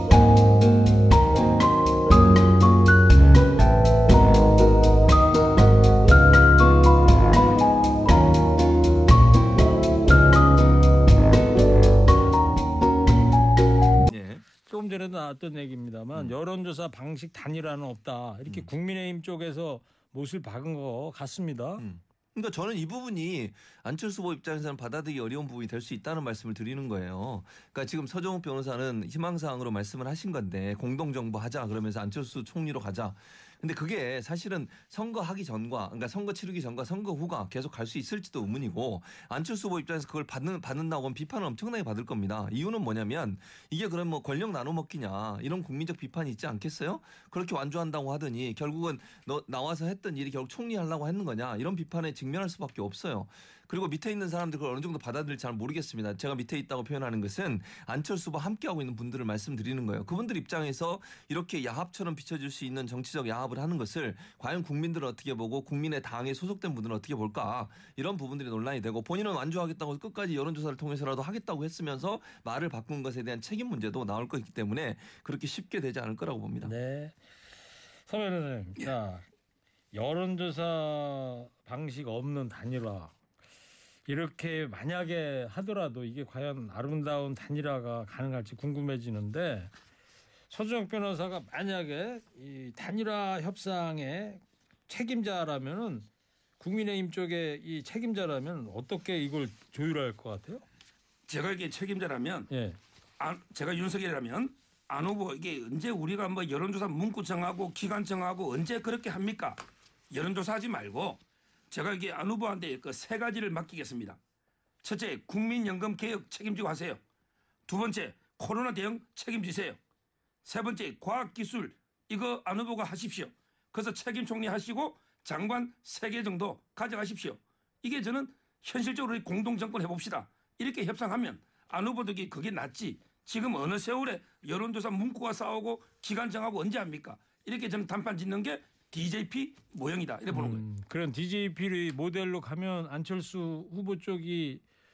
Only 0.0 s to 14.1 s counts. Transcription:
Already playing: tine electric piano A#3 A#4 C#5 D#5 F5
0.08 nylon-string guitar G#2 F#3 A#3 C4, upright bass G#2, tine electric piano A#4 C5 D#5, kick, cross-stick, closed hi-hat
0.12 tine electric piano F#5, celesta G#5
0.37 closed hi-hat
0.61 nylon-string guitar F#3 A#3 C4, closed hi-hat
0.86 kick, closed hi-hat
1.11 upright bass D#2, nylon-string guitar D#3, celesta A#5, kick, cross-stick, closed hi-hat
1.34 nylon-string guitar F#3 A#3 C4, tine electric piano A#4 C5 D#5 G#5, closed hi-hat
1.60 celesta C6, cross-stick, closed hi-hat
1.85 kick, closed hi-hat
2.07 upright bass F#2, nylon-string guitar F#3, tine electric piano A#4 C#5, kick
2.11 nylon-string guitar A#3 F4 G#4, tine electric piano F4 G#5, celesta D#6, closed hi-hat
2.36 cross-stick, closed hi-hat
2.60 nylon-string guitar A#3 F4 G#4, celesta C#6, closed hi-hat
2.85 celesta F#6, kick, closed hi-hat
3.09 upright bass C#2, nylon-string guitar C#3, kick, closed hi-hat
3.35 nylon-string guitar C4 G4 B4, cross-stick, closed hi-hat
3.58 upright bass A1, tine electric piano B4 E5 G5 A5, closed hi-hat
3.84 tine electric piano E5, kick, closed hi-hat
4.06 upright bass G#1, nylon-string guitar G#3 B3, trombone D#4, tine electric piano A#4 D#5, kick, cross-stick, closed hi-hat
4.10 nylon-string guitar F#4 A#4, tine electric piano F#5
4.14 celesta A#5
4.34 closed hi-hat
4.58 nylon-string guitar B3 F#4 A#4, closed hi-hat
4.83 kick, closed hi-hat
5.08 upright bass D#2, nylon-string guitar D#3, kick, cross-stick, closed hi-hat
5.12 celesta D#6
5.34 nylon-string guitar C4 F#4 A#4, closed hi-hat
5.57 upright bass G#1, trombone F#4, tine electric piano A#4 C5 D#5 F#5, cross-stick, closed hi-hat
5.83 kick, closed hi-hat
6.05 upright bass C#2, nylon-string guitar C#3 F3 B3 D#4, trombone F4, tine electric piano G#4 B4, kick, closed hi-hat
6.09 tine electric piano D#5 F5, celesta F6
6.33 celesta F6, cross-stick, closed hi-hat
6.58 nylon-string guitar F3 B3 D#4, celesta C#6, closed hi-hat
6.83 celesta B5, kick, closed hi-hat
7.08 upright bass G#1, nylon-string guitar G#2, kick, closed hi-hat
7.33 nylon-string guitar F3 B3 D#4, celesta B5, cross-stick, closed hi-hat
7.57 trombone D#4, celesta G#5, closed hi-hat
7.83 kick, closed hi-hat
8.06 upright bass D#2, nylon-string guitar D#3 F#3 C#4 F4, trombone C#4, tine electric piano A#4 C#5, celesta B5, kick, cross-stick, closed hi-hat
8.11 tine electric piano F5, celesta A#5
8.34 closed hi-hat
8.57 nylon-string guitar F#3 C#4 F4, trombone F4, closed hi-hat
8.83 kick, closed hi-hat
9.07 upright bass A#1, nylon-string guitar A#2, celesta C#6, kick, cross-stick, closed hi-hat
9.33 nylon-string guitar F#3 C4 E4, closed hi-hat
9.57 upright bass D2, trombone E4, tine electric piano F#4 A4 C5 E5, cross-stick, closed hi-hat
9.83 kick, closed hi-hat
10.05 upright bass C#2, nylon-string guitar C#3 F3 B3, trombone C#4, tine electric piano F4 G#4, kick, closed hi-hat
10.09 nylon-string guitar D#4, tine electric piano B4 D#5, celesta F6
10.33 celesta D#6, cross-stick, closed hi-hat
10.57 nylon-string guitar F3 B3 D#4, trombone D#4, closed hi-hat
10.83 kick, closed hi-hat
11.07 upright bass G#1, nylon-string guitar G#2, trombone D#4, kick, closed hi-hat
11.32 nylon-string guitar B3 F#4 A4, cross-stick, closed hi-hat
11.55 upright bass G1, trombone D4, tine electric piano F#4 A4 B4 D5, closed hi-hat
11.82 kick, closed hi-hat
12.07 upright bass D#2, nylon-string guitar D#3 C#4 F#4 A#4, celesta C#6, kick, cross-stick, closed hi-hat
12.33 celesta A#5, closed hi-hat
12.56 upright bass D#2, closed hi-hat
12.81 nylon-string guitar C#4 F#4 A#4, celesta A#5, kick, closed hi-hat
13.07 upright bass A#1, nylon-string guitar A#2, kick, cross-stick, closed hi-hat
13.32 celesta G#5, closed hi-hat
13.57 nylon-string guitar C#4 F#4 A#4, cross-stick, closed hi-hat
13.78 celesta F#5 G#5
13.82 kick, closed hi-hat

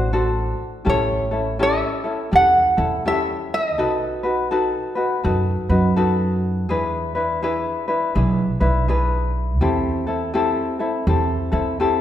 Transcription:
Already playing: upright bass A1, ukulele D4 F#4 C5
0.13 ukulele D4 F#4 A4 C5
0.85 upright bass A1, ukulele C#4 E4 G4 A4
0.89 ukulele C#5
1.31 ukulele C#4 E4 A4
1.59 ukulele C#4 E4 G4 A4 E5
2.04 ukulele C#4 E4 A4
2.31 upright bass E2, ukulele C#4 E4 G4 A4
2.35 ukulele F#5
2.77 upright bass E2, ukulele C#4 E4 A4
3.05 ukulele C#4 E4 G4 A4 E5
3.54 ukulele D#5
3.78 upright bass B1, ukulele D#4 F#4 A4 B4
4.23 ukulele D#4 F#4 B4
4.51 ukulele D#4 F#4 A4 B4
4.95 ukulele D#4 F#4 B4
5.23 upright bass F#2, ukulele D#4 F#4 A4 B4
5.69 upright bass F#2, ukulele D#4 F#4 B4
5.96 ukulele D#4 F#4 A4 B4
6.69 upright bass E2, ukulele D4 E4 G#4 B4
7.15 ukulele D4 E4 B4
7.42 ukulele D4 E4 G#4 B4
7.88 ukulele D4 E4 B4
8.15 upright bass B1, ukulele D4 E4 G#4 B4
8.60 upright bass B1, ukulele D4 E4 B4
8.88 ukulele D4 E4 G#4 B4
9.61 upright bass E2, ukulele C4 E4 G4 A4
10.07 ukulele C4 E4 A4
10.34 ukulele C4 E4 G4 A4
10.79 ukulele C4 E4 A4
11.07 upright bass E2, ukulele C4 E4 G4 A4
11.52 upright bass E2, ukulele C4 E4 A4
11.80 ukulele C4 E4 G4 A4

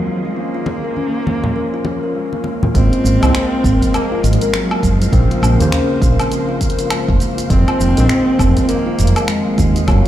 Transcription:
Already playing: tine electric piano D#3 G#3 C4, synth drone D#3 F4 G#4 C5 D#5, cello F#3, synth texture F4 F5
0.07 kalimba G#3
0.25 cello G#3, kalimba F4
0.36 kalimba A#3, cello A#3, tine electric piano A#3 C#4, synth drone C#4
0.54 kalimba F4
0.66 kalimba A#3, muted conga
0.84 kalimba A#4
0.96 kalimba C#4, high conga
1.15 kalimba A#3
1.26 kalimba G#3, high conga
1.44 kalimba F3, synth drone A#4, low conga
1.56 kalimba A#4
1.74 kalimba F4
1.85 kalimba F3, muted conga
2.03 kalimba A#4
2.15 kalimba G#3
2.33 kalimba A#3, muted conga
2.44 kalimba G#3, muted conga
2.63 kalimba F4, high conga, low conga
2.74 fretless electric bass G#1, synth drone G#3, tine electric piano G#3 A#3 C4, kalimba A#3, cello C4, synth texture F4 F5, kick, closed hi-hat, shaker
2.92 kalimba F4, closed hi-hat
3.04 fretless electric bass G#1, kalimba A#3, shaker
3.10 synth drone G#4
3.21 fretless electric bass C2, tine electric piano G#3 A#3 C4, kalimba A#4, closed hi-hat, low woodblock, shaker
3.34 kalimba C4, finger snap, closed hi-hat, shaker
3.52 kalimba A#3
3.64 fretless electric bass G#1, kalimba G#3, kick, closed hi-hat, shaker
3.79 kalimba F3, synth drone C5, kick, closed hi-hat
3.83 synth drone D#5, shaker
3.94 cello A#3, kalimba A#4, closed hi-hat, low woodblock, shaker
4.12 kalimba F4
4.23 fretless electric bass G#1, kalimba F3, cello G#3, closed hi-hat, shaker
4.33 closed hi-hat
4.41 kalimba A#4, closed hi-hat, shaker
4.54 cello F#3, kalimba G#3, finger snap, closed hi-hat, shaker
4.71 kalimba A#3, low woodblock
4.83 fretless electric bass F#1, cello F3, kalimba G#3, kick, closed hi-hat, shaker
5.01 kalimba F4, closed hi-hat, shaker
5.11 fretless electric bass A#1, tine electric piano C#3 A#3 C4, synth drone A#3, kalimba A#3, kick, closed hi-hat, shaker
5.31 kalimba F4, closed hi-hat
5.42 fretless electric bass A#1, kalimba A#3, low woodblock, shaker
5.58 fretless electric bass D#2, tine electric piano C#3 A#3 C5, kalimba A#4, closed hi-hat, shaker
5.72 kalimba C#4, finger snap, closed hi-hat, shaker
5.90 kalimba A#3
6.02 fretless electric bass A#1, kalimba G#3, kick, closed hi-hat, shaker
6.19 kalimba F3, synth drone F5, closed hi-hat, low woodblock, shaker
6.31 kalimba A#4, closed hi-hat, shaker
6.49 kalimba F4
6.61 kalimba F3, kick, closed hi-hat, shaker
6.70 closed hi-hat
6.79 kalimba A#4, closed hi-hat, shaker
6.90 kalimba G#3, finger snap, closed hi-hat, low woodblock, shaker
7.08 fretless electric bass F1, kalimba A#3, kick
7.20 kalimba G#3, closed hi-hat, shaker
7.37 kalimba F4, closed hi-hat, shaker
7.49 fretless electric bass F1, tine electric piano D#3 G#3 C4, synth drone F3, kalimba A#3, cello C4, kick, closed hi-hat, shaker
7.67 kalimba F4, closed hi-hat, low woodblock
7.79 fretless electric bass F1, kalimba A#3, synth drone F4, shaker
7.96 fretless electric bass A#1, tine electric piano D#3 G#3, kalimba A#4, closed hi-hat, shaker
8.00 tine electric piano C4, synth drone G#4
8.09 kalimba C4, finger snap, closed hi-hat, shaker
8.27 kalimba A#3
8.39 fretless electric bass F1, kick, closed hi-hat, low woodblock, shaker
8.57 kalimba F3, synth drone D#5, kick, closed hi-hat, shaker
8.63 cello C4
8.68 cello A#3, kalimba A#4, closed hi-hat, shaker
8.86 kalimba F4
8.98 fretless electric bass F1, kalimba F3, closed hi-hat, shaker
9.07 closed hi-hat
9.16 kalimba A#4, closed hi-hat, low woodblock, shaker
9.28 kalimba G#3, cello G#3, finger snap, closed hi-hat, shaker
9.46 kalimba A#3
9.58 fretless electric bass D#2, kalimba G#3, kick, closed hi-hat, shaker
9.76 kalimba F4, closed hi-hat, shaker
9.87 fretless electric bass F#1, tine electric piano F#3 A#3 C#4, cello F#3, kalimba A#3, kick, closed hi-hat, low woodblock, shaker

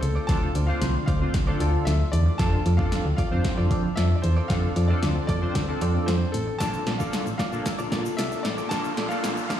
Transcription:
Already playing: ambient pad D3 A3 C4 F4
0.01 fm bass C#2, grand piano A4, muted clean electric guitar stroke, closed hi-hat
0.15 clean electric guitar F4 C5 D5
0.27 fm bass D2, analog polysynth C4 D4 F4 A4, ambient pad D4, clean electric guitar F4 C5 D5, grand piano A5, kick, snare, closed hi-hat
0.42 muted clean electric guitar stroke
0.55 fm bass D2, clean electric guitar F4 C5 D5, closed hi-hat
0.67 analog polysynth C4 D4 F4 C5, clean electric guitar F4 C5 D5, grand piano F5
0.81 fm bass C2, snare, closed hi-hat
0.95 muted clean electric guitar stroke
1.06 fm bass D2, clean electric guitar F4 C5 D5, grand piano F5, kick, closed hi-hat
1.21 analog polysynth C4 D4 F4 C5, muted clean electric guitar stroke
1.34 fm bass C2, muted clean electric guitar stroke, kick, snare, closed hi-hat
1.47 analog polysynth C4 D4 F4 A4, clean electric guitar F4 C5 D5
1.60 fm bass D2, clean electric guitar F4 C5 D5, closed hi-hat
1.74 muted clean electric guitar stroke
1.85 fm bass D2, grand piano E5, muted clean electric guitar stroke, snare, closed hi-hat
2.00 muted clean electric guitar stroke
2.12 fm bass E2, grand piano D5, closed hi-hat
2.26 muted clean electric guitar stroke
2.38 fm bass F2, ambient pad F3 C4 A4, analog polysynth C4 D4 F4 A4, clean electric guitar F4 A4 D5, grand piano A5, kick, snare, closed hi-hat
2.53 muted clean electric guitar stroke
2.66 fm bass F2, clean electric guitar F4 A4 D5, closed hi-hat
2.77 analog polysynth C4 D4 F4 A4, clean electric guitar F4 A4 D5, grand piano F5, kick
2.92 snare, closed hi-hat
3.05 fm bass D2, muted clean electric guitar stroke
3.17 clean electric guitar F4 A4 D5, grand piano F5, kick, closed hi-hat
3.31 fm bass F2, analog polysynth C4 D4 F4 C5, muted clean electric guitar stroke
3.45 muted clean electric guitar stroke, kick, snare, closed hi-hat
3.58 fm bass F2, clean electric guitar F4 A4 D5
3.71 fm bass F3, clean electric guitar F4 A4 D5, kick, closed hi-hat
3.84 muted clean electric guitar stroke
3.96 fm bass F2, clean electric guitar F4 A4 D5, grand piano E5, snare, closed hi-hat
4.10 muted clean electric guitar stroke
4.16 grand piano D5
4.22 fm bass E2, grand piano C5, muted clean electric guitar stroke, closed hi-hat
4.37 clean electric guitar F4 A4 D5
4.48 fm bass F2, analog polysynth C4 D4 F4 A4, clean electric guitar F4 A4 D5, grand piano F5, kick, snare, closed hi-hat
4.63 muted clean electric guitar stroke
4.76 fm bass F2, clean electric guitar F4 A4 D5, closed hi-hat
4.88 analog polysynth C4 D4 F4 A4, clean electric guitar F4 A4 D5, grand piano D5
5.03 fm bass D2, snare, closed hi-hat
5.16 muted clean electric guitar stroke
5.27 fm bass F2, clean electric guitar F4 A4 D5, grand piano D5, kick, closed hi-hat
5.42 analog polysynth C4 D4 F4 C5, muted clean electric guitar stroke
5.55 fm bass D2, muted clean electric guitar stroke, kick, snare, closed hi-hat
5.68 analog polysynth C4 D4 F4 A4, muted clean electric guitar stroke
5.81 fm bass F2, clean electric guitar F4 A4 D5, closed hi-hat
5.94 clean electric guitar F4 A4 D5
6.06 fm bass F2, grand piano C5, snare, closed hi-hat
6.21 muted clean electric guitar stroke
6.32 fm bass A1, grand piano A4, closed hi-hat
6.47 muted clean electric guitar stroke
6.59 fm bass A#1, analog polysynth A#3 D4 F4 A4, ambient pad A#3 D4 A4, clean electric guitar F4 A4 D5, grand piano A5, kick, snare, closed hi-hat, riser, shaker
6.73 muted clean electric guitar stroke, shaker
6.87 fm bass A#1, clean electric guitar F4 A4 D5, snare, closed hi-hat
6.98 analog polysynth A#3 D4 F4 A4, clean electric guitar F4 A4 D5, grand piano F5, kick, shaker
7.13 snare, closed hi-hat, shaker
7.26 fm bass A1, muted clean electric guitar stroke, shaker
7.38 clean electric guitar F4 A4 D5, grand piano F5, kick, snare, closed hi-hat, shaker
7.52 fm bass A#1, analog polysynth A#3 D4 F4 A4, muted clean electric guitar stroke, shaker
7.65 muted clean electric guitar stroke, kick, snare, closed hi-hat, shaker
7.79 fm bass A#1, clean electric guitar F4 A4 D5, shaker
7.92 fm bass A#2, clean electric guitar F4 A4 D5, kick, snare, closed hi-hat, shaker
8.05 muted clean electric guitar stroke, shaker
8.17 fm bass C2, clean electric guitar F4 A4 D5, grand piano E5, snare, closed hi-hat, shaker
8.31 muted clean electric guitar stroke, shaker
8.43 fm bass A1, grand piano D5, muted clean electric guitar stroke, snare, closed hi-hat, shaker
8.58 clean electric guitar F4 A4 D5, shaker
8.69 fm bass A#1, analog polysynth A#3 D4 F4 A4, clean electric guitar F4 A4 D5, grand piano A5, kick, snare, closed hi-hat, shaker
8.84 muted clean electric guitar stroke, shaker
8.97 fm bass A#1, clean electric guitar F4 A4 D5, snare, closed hi-hat
9.09 analog polysynth A#3 D4 F4 A4, clean electric guitar F4 A4 D5, grand piano F5, shaker
9.24 fm bass A1, snare, closed hi-hat, shaker
9.37 muted clean electric guitar stroke, shaker
9.48 fm bass A#1, clean electric guitar F4 A4 D5, grand piano F5, kick, snare, closed hi-hat, shaker

